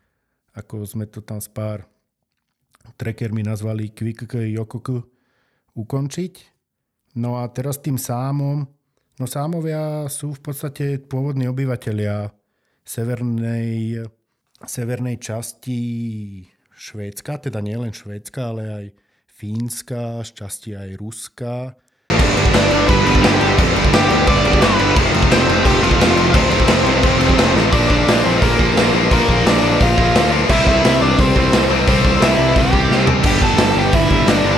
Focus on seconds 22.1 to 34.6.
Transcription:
22.19 picked electric bass G1, distorted electric guitar G2 D3 G3 B3 D4, kick, crash
22.36 picked electric bass G1, distorted electric guitar G2 D3 G3, crash
22.46 kick
22.54 picked electric bass G1, distorted electric guitar G2 D3 G3, lead electric guitar D4 D5, snare, crash
22.71 picked electric bass G1, distorted electric guitar G2 D3 G3, crash
22.88 picked electric bass G1, distorted electric guitar G2 D3 G3, lead electric guitar B4 B5, kick, crash
23.05 picked electric bass G1, distorted electric guitar G2 D3 G3, crash
23.15 kick
23.21 picked electric bass G1, distorted electric guitar G2 D3 G3, lead electric guitar G4 G5, snare, crash
23.41 picked electric bass G1, distorted electric guitar G2 D3 G3, crash
23.58 picked electric bass F2, distorted electric guitar G2 D3 G3 B3 D4, kick, crash
23.76 picked electric bass G1, distorted electric guitar G2 D3 G3, crash
23.85 kick
23.93 picked electric bass G1, distorted electric guitar G2 D3 G3, lead electric guitar G4 G5, snare, crash
24.10 picked electric bass D2, distorted electric guitar G2 D3 G3, crash
24.27 picked electric bass G1, distorted electric guitar G2 D3 G3, lead electric guitar D5 D6, kick, crash
24.45 picked electric bass G1, distorted electric guitar G2 D3 G3, crash
24.53 kick
24.62 picked electric bass G1, distorted electric guitar G2 D3 G3, lead electric guitar B4 B5, snare, crash
24.78 picked electric bass G1, distorted electric guitar G2 D3 G3, crash
24.96 picked electric bass F1, distorted electric guitar F2 C3 F3 A3 C4, kick, crash
25.13 picked electric bass F1, distorted electric guitar F2 C3 F3, crash
25.23 kick
25.31 picked electric bass F1, distorted electric guitar F2 C3 F3, lead electric guitar C4 C5, snare, crash
25.47 picked electric bass F1, distorted electric guitar F2 C3 F3, crash
25.65 picked electric bass F1, distorted electric guitar F2 C3 F3, lead electric guitar G4 G5, kick, crash
25.81 picked electric bass F1, distorted electric guitar F2 C3 F3, lead electric guitar F4 F5, crash
25.91 kick
25.98 picked electric bass F1, distorted electric guitar F2 C3 F3, snare, crash
26.16 picked electric bass F1, distorted electric guitar F2 C3 F3, crash
26.34 picked electric bass D2, distorted electric guitar F2 C3 F3 A3 C4, lead electric guitar C4 C5, kick, crash
26.51 picked electric bass F1, distorted electric guitar F2 C3 F3, crash
26.60 kick
26.68 picked electric bass F1, distorted electric guitar F2 C3 F3, snare, crash
26.84 picked electric bass C2, distorted electric guitar F2 C3 F3, crash
27.03 picked electric bass F1, distorted electric guitar F2 C3 F3, kick, crash
27.20 picked electric bass F1, distorted electric guitar F2 C3 F3, crash
27.29 kick
27.36 picked electric bass F1, distorted electric guitar F2 C3 F3, snare, crash
27.55 picked electric bass A1, distorted electric guitar F2 C3 F3, snare
27.71 picked electric bass A#1, distorted electric guitar A#2 F3 A#3, lead electric guitar D4 D5, kick, open hi-hat
27.89 picked electric bass A#1, lead electric guitar D4 D5, kick
28.08 picked electric bass A#1, snare, open hi-hat
28.24 picked electric bass A#1, lead electric guitar C4 C5
28.42 picked electric bass A#1, lead electric guitar A#3 A#4, kick, open hi-hat
28.58 picked electric bass A#1, distorted electric guitar A#2 F3 A#3, kick
28.75 picked electric bass A#1, distorted electric guitar A#2 F3 A#3, snare, open hi-hat
28.93 picked electric bass A#1, distorted electric guitar A#2 F3 A#3
29.11 picked electric bass A#1, distorted electric guitar A#2 F3 A#3, lead electric guitar A#3 A#4, kick, open hi-hat
29.29 picked electric bass A#1, kick
29.45 picked electric bass A#1, lead electric guitar D4 D5, snare, open hi-hat
29.63 picked electric bass A#1
29.81 picked electric bass A#1, lead electric guitar F4 F5, kick, open hi-hat
29.96 picked electric bass A#1, distorted electric guitar A#2 F3 A#3, kick
30.14 picked electric bass D2, distorted electric guitar A#2 F3 A#3, snare, open hi-hat
30.31 distorted electric guitar A#2 F3 A#3
30.49 picked electric bass C2, distorted electric guitar C3 G3 C4, lead electric guitar E4 E5, kick, crash
30.67 picked electric bass C2, lead electric guitar E4 E5, kick
30.85 picked electric bass C2, snare, open hi-hat
31.01 picked electric bass C2, lead electric guitar D4 D5
31.18 picked electric bass C2, lead electric guitar C4 C5, kick, open hi-hat
31.35 picked electric bass C2, distorted electric guitar C3 G3 C4, kick
31.52 picked electric bass C2, distorted electric guitar C3 G3 C4, snare, open hi-hat
31.69 picked electric bass C2, distorted electric guitar C3 G3 C4
31.87 picked electric bass C2, distorted electric guitar C3 G3 C4, lead electric guitar C4 C5, kick, open hi-hat
32.05 picked electric bass C2, kick
32.21 picked electric bass C2, lead electric guitar E4 E5, snare, open hi-hat
32.38 picked electric bass C2
32.56 picked electric bass C2, lead electric guitar G4 G5, kick, open hi-hat
32.72 picked electric bass C2, distorted electric guitar C3 G3 C4, kick
32.89 picked electric bass C2, distorted electric guitar C3 G3 C4, snare
33.06 distorted electric guitar C3 G3 C4, floor tom
33.22 picked electric bass G1, distorted electric guitar G2 D3 G3, kick, open hi-hat, crash
33.26 lead electric guitar G4 G5
33.41 picked electric bass G1, lead electric guitar A4 A5, kick
33.57 picked electric bass G1, snare, open hi-hat
33.75 picked electric bass G1, lead electric guitar G4 G5
33.93 picked electric bass G1, lead electric guitar E4 E5, kick, open hi-hat
34.09 picked electric bass G1, distorted electric guitar G2 D3 G3, kick
34.26 picked electric bass G1, distorted electric guitar G2 D3 G3, lead electric guitar D4 D5, snare, open hi-hat
34.44 picked electric bass G1, distorted electric guitar D3 G3
34.48 distorted electric guitar G2

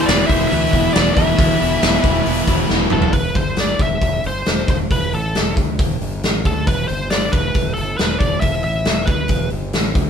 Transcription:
Already playing: distorted electric guitar E3 G3 B3 E4
0.01 lead electric guitar A4 C5
0.06 fingered electric bass E1, overdriven electric guitar E2 B2 E3, lead electric guitar B4 D5, snare, open hi-hat
0.27 fingered electric bass E1, overdriven electric guitar E2 B2, lead electric guitar C5 E5, kick, open hi-hat
0.31 overdriven electric guitar E3
0.48 fingered electric bass D2, overdriven electric guitar E2, lead electric guitar B4 E5, open hi-hat
0.52 overdriven electric guitar B2 E3
0.73 fingered electric bass E1, overdriven electric guitar E2 B2 E3, kick, open hi-hat
0.93 fingered electric bass E1, overdriven electric guitar E2 B2 E3, lead electric guitar B4 D5, snare, open hi-hat
1.15 fingered electric bass E1, overdriven electric guitar E2 B2, lead electric guitar B4 E5, kick, open hi-hat
1.19 overdriven electric guitar E3
1.37 fingered electric bass E1, overdriven electric guitar E2 B2 E3, distorted electric guitar E3 G3 B3 E4, kick, open hi-hat
1.61 fingered electric bass E1, overdriven electric guitar E2 B2 E3, open hi-hat
1.82 fingered electric bass E1, overdriven electric guitar E2 B2 E3, snare, open hi-hat
2.04 fingered electric bass E1, overdriven electric guitar E2 B2 E3, kick, open hi-hat
2.25 fingered electric bass E1, overdriven electric guitar E2 B2 E3, open hi-hat
2.47 fingered electric bass E1, overdriven electric guitar E2 B2 E3, kick, open hi-hat
2.70 fingered electric bass E1, overdriven electric guitar E2 B2 E3, snare
2.90 fingered electric bass E1, overdriven electric guitar E2 B2 E3, lead electric guitar A4, mid tom
3.02 floor tom
3.13 fingered electric bass E1, lead electric guitar B4, kick, open hi-hat
3.35 fingered electric bass G1, lead electric guitar C5, kick, open hi-hat
3.56 lead electric guitar D5, snare, open hi-hat
3.79 fingered electric bass E1, lead electric guitar E5, kick, open hi-hat
4.01 fingered electric bass E1, kick, open hi-hat
4.24 fingered electric bass G1, lead electric guitar C5, open hi-hat
4.46 fingered electric bass E1, snare, open hi-hat
4.68 fingered electric bass E1, lead electric guitar C5, kick, open hi-hat
4.90 fingered electric bass E1, lead electric guitar B4, kick, open hi-hat
5.13 fingered electric bass A1, lead electric guitar A4, open hi-hat
5.35 fingered electric bass E1, snare, open hi-hat
5.57 fingered electric bass D2, kick, open hi-hat
5.79 fingered electric bass E1, kick, open hi-hat
6.01 fingered electric bass G1, open hi-hat
6.23 fingered electric bass A1, snare, open hi-hat
6.45 fingered electric bass D2, lead electric guitar A4, kick, open hi-hat
6.67 fingered electric bass E1, lead electric guitar B4, kick, open hi-hat
6.88 fingered electric bass G1, lead electric guitar C5, open hi-hat
7.10 lead electric guitar D5, snare, open hi-hat
7.32 fingered electric bass E1, lead electric guitar B4, kick, open hi-hat
7.54 fingered electric bass E1, kick, open hi-hat
7.74 fingered electric bass G1, lead electric guitar A4, open hi-hat
7.98 fingered electric bass E1, lead electric guitar B4, snare, open hi-hat
8.18 fingered electric bass E1, lead electric guitar D5, kick, open hi-hat
8.40 fingered electric bass E1, lead electric guitar E5, kick, open hi-hat
8.63 fingered electric bass A1, lead electric guitar E5, open hi-hat
8.85 fingered electric bass E1, snare, open hi-hat
9.06 fingered electric bass D2, lead electric guitar B4, kick, open hi-hat
9.28 fingered electric bass E1, kick, open hi-hat
9.50 fingered electric bass G1, open hi-hat
9.73 fingered electric bass A1, snare, open hi-hat
9.95 fingered electric bass D2, kick, open hi-hat

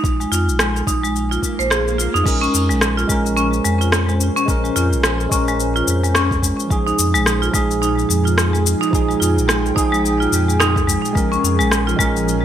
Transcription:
Already playing: marimba D#4
0.04 sub bass A#1, kick, shaker
0.20 marimba G#3, shaker
0.32 sub bass F2, marimba F4, shaker
0.48 sub bass A#1, shaker
0.59 marimba G#3, cross-stick, shaker
0.76 shaker
0.87 sub bass A#1, marimba D#4, kick, shaker
1.03 marimba G#3, shaker
1.15 swell, shaker
1.31 marimba F4, shaker
1.43 kick, shaker
1.59 sub bass A#1, marimba C5, shaker
1.70 marimba G#4, cross-stick, shaker
1.88 shaker
1.98 marimba F4, shaker
2.14 sub bass F2, marimba D#4, shaker
2.24 sub bass A#1, ambient pad A#2, tine electric piano G#3 C#4, marimba G#3, kick, crash, shaker
2.28 tine electric piano A#4
2.41 marimba C#4, shaker
2.47 ambient pad F3
2.54 sub bass F2, shaker
2.69 sub bass A#1, marimba G#3, ambient pad C#4 G#4 C5, shaker
2.81 cross-stick, shaker
2.97 marimba F4, shaker
3.08 sub bass A#1, tine electric piano G#3 C#4 A#4, marimba G#3, kick, shaker
3.26 shaker
3.37 marimba C#4, shaker
3.53 shaker
3.65 sub bass F2, marimba G#3, shaker
3.81 marimba F4, shaker
3.92 cross-stick, shaker
4.09 marimba G#3, shaker
4.21 shaker
4.36 marimba C#4, shaker
4.46 sub bass A#1, tine electric piano G#3 C#4, kick, shaker
4.50 tine electric piano A#4
4.64 marimba G#3, shaker
4.76 sub bass F2, marimba F4, shaker
4.92 sub bass A#1, shaker
5.03 marimba G#3, cross-stick, shaker
5.20 shaker
5.29 sub bass A#1, tine electric piano G#3 C#4 A#4, marimba C#4, kick, shaker
5.48 marimba G#3, shaker
5.60 shaker
5.76 marimba F4, shaker
5.87 sub bass F2, shaker
6.03 marimba G#3, shaker
6.14 marimba C#4, cross-stick, shaker
6.31 kick, shaker
6.43 marimba G#3, kick, shaker
6.60 shaker
6.68 sub bass A#1, tine electric piano F3 D#4 G#4, marimba G#3, kick, shaker
6.87 marimba D#4, shaker
6.99 sub bass F2, shaker
7.09 ambient pad D#4
7.14 sub bass A#1, marimba G#3, shaker
7.26 cross-stick, shaker
7.42 marimba F4, shaker
7.51 sub bass A#1, tine electric piano F3 D#4 G#4, marimba G#3, kick, shaker
7.71 shaker
7.82 marimba D#4, shaker
7.99 shaker
8.09 sub bass F2, marimba G#3, shaker
8.25 marimba F4, shaker
8.38 cross-stick, shaker
8.53 marimba G#3, ambient pad G5, shaker
8.66 shaker
8.81 marimba D#4, shaker
8.91 sub bass A#1, tine electric piano F3 D#4 G#4, kick, shaker
9.09 marimba G#3, shaker
9.20 sub bass F2, marimba F4, shaker
9.37 sub bass A#1, shaker
9.48 marimba G#3, cross-stick, shaker
9.66 shaker
9.75 sub bass A#1, tine electric piano F3 D#4 G#4, marimba D#4, kick, shaker
9.92 marimba G#3, shaker
10.06 shaker
10.20 marimba F4, shaker
10.32 sub bass F2, shaker
10.48 marimba G#3, shaker
10.60 marimba D#4, cross-stick, shaker
10.76 kick, shaker
10.88 marimba G#3, kick, shaker
11.05 shaker
11.13 sub bass A#1, tine electric piano G#3 C#4, marimba G#3, kick, shaker
11.17 tine electric piano A#4
11.32 marimba C#4, shaker
11.44 sub bass F2, shaker
11.59 sub bass A#1, marimba G#3, shaker
11.71 cross-stick, shaker
11.87 marimba F4, shaker
11.97 sub bass A#1, tine electric piano G#3 C#4 A#4, marimba G#3, ambient pad C#4, kick, shaker
12.16 shaker
12.28 shaker

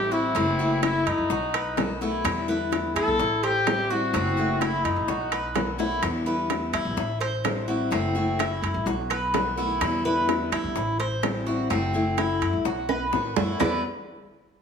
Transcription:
Already playing: upright bass A1, steel-string acoustic guitar E3 G3 C4 E4, trumpet G4, cuban tres C5
0.11 steel-string acoustic guitar G3 C4 E4, trumpet E4, cuban tres F#4
0.35 upright bass F#1, steel-string acoustic guitar C3 E3 A3 E4 F#4, cuban tres C4, high bongo, high timbale
0.59 steel-string acoustic guitar E3 A3 E4 F#4
0.83 cuban tres E4, trumpet E4, high bongo, high timbale, low timbale, claves
1.06 upright bass F#2, trumpet D#4, high bongo, high timbale
1.18 upright bass F#2
1.30 upright bass B1, cuban tres F#4, muted steel-string acoustic guitar stroke, high bongo
1.54 cuban tres B4, high bongo, high timbale, claves
1.77 steel-string acoustic guitar D#3 A3 B3 F#4, high bongo, low bongo, high timbale, low timbale
2.01 steel-string acoustic guitar D#3 A3 B3 F#4, cuban tres E4, high bongo
2.24 upright bass E2, steel-string acoustic guitar B2 D3 G3 B3 E4, high bongo, high timbale, claves
2.48 steel-string acoustic guitar D3 G3 B3 E4, cuban tres B4
2.72 high bongo, high timbale, low timbale
2.95 upright bass E3, cuban tres E4, trumpet A4, high timbale, claves
3.07 upright bass B1
3.19 upright bass A1, muted steel-string acoustic guitar stroke, high bongo
3.43 trumpet G4, cuban tres C5, high timbale
3.66 steel-string acoustic guitar E3 G3 C4 E4, high bongo, low bongo, high timbale, low timbale, claves
3.90 steel-string acoustic guitar G3 C4 E4, trumpet F#4, cuban tres F#4
4.13 upright bass F#1, steel-string acoustic guitar C3 E3 A3 E4 F#4, cuban tres C4, high bongo, high timbale
4.37 steel-string acoustic guitar E3 A3 E4 F#4
4.60 trumpet E4, cuban tres E4, high bongo, high timbale, low timbale, claves
4.84 upright bass F#2, trumpet D#4, high bongo, high timbale
4.96 upright bass A1
5.08 upright bass B1, cuban tres F#4, muted steel-string acoustic guitar stroke, high bongo
5.32 cuban tres B4, high bongo, high timbale, claves
5.55 steel-string acoustic guitar D#3 A3 B3 F#4, high bongo, low bongo, high timbale, low timbale
5.78 steel-string acoustic guitar D#3 A3 B3 F#4, cuban tres E4, high bongo
6.02 upright bass E2, steel-string acoustic guitar B2 D3 G3 B3 E4, high bongo, high timbale, claves
6.26 steel-string acoustic guitar D3 G3 B3 E4, cuban tres B4
6.50 high bongo, high timbale, low timbale
6.73 upright bass E3, cuban tres E4, high timbale, claves
6.85 upright bass A#1
6.97 upright bass A1, muted steel-string acoustic guitar stroke, high bongo
7.21 cuban tres C5, high timbale
7.44 steel-string acoustic guitar E3 G3 C4 E4, high bongo, low bongo, high timbale, low timbale, claves
7.68 steel-string acoustic guitar G3 C4 E4, cuban tres F#4
7.91 upright bass F#1, steel-string acoustic guitar C3 E3 A3 E4 F#4, cuban tres C4, high bongo, high timbale
8.15 steel-string acoustic guitar E3 A3 E4 F#4
8.39 cuban tres E4, high bongo, high timbale, low timbale, claves
8.62 upright bass F#2, high bongo, high timbale
8.74 upright bass A1
8.86 upright bass B1, cuban tres F#4, muted steel-string acoustic guitar stroke, high bongo
9.10 cuban tres B4, high bongo, high timbale, claves
9.34 steel-string acoustic guitar D#3 A3 B3 F#4, high bongo, low bongo, high timbale, low timbale
9.57 steel-string acoustic guitar D#3 A3 B3 F#4, cuban tres E4, high bongo
9.81 upright bass E2, steel-string acoustic guitar B2 D3 G3 B3 E4, high bongo, high timbale, claves
10.05 steel-string acoustic guitar D3 G3 B3 E4, cuban tres B4
10.29 high bongo, high timbale, low timbale
10.52 upright bass E3, cuban tres E4, high timbale, claves
10.64 upright bass B1
10.75 upright bass A1, muted steel-string acoustic guitar stroke, high bongo
11.00 cuban tres C5, high timbale
11.23 steel-string acoustic guitar E3 G3 C4 E4, high bongo, low bongo, high timbale, low timbale, claves
11.46 steel-string acoustic guitar G3 C4 E4, cuban tres F#4
11.70 upright bass F#1, steel-string acoustic guitar C3 E3 A3 E4 F#4, cuban tres C4, high bongo, high timbale
11.93 steel-string acoustic guitar E3 A3 E4 F#4
12.18 cuban tres E4, high bongo, high timbale, low timbale, claves
12.41 upright bass F#2, high bongo, high timbale
12.53 upright bass A1
12.65 upright bass B1, cuban tres F#4, muted steel-string acoustic guitar stroke, high bongo
12.89 cuban tres B4, high bongo, high timbale, claves
13.12 upright bass A2, steel-string acoustic guitar D#3 A3 B3 F#4, high bongo, low bongo
13.36 upright bass F#2, steel-string acoustic guitar D#3 A3 B3 F#4, cuban tres E4, high bongo, low timbale
13.60 steel-string acoustic guitar E2 B2 D3 G3 B3 E4, upright bass E2, cuban tres E4 B4 D5, low bongo, low timbale, claves

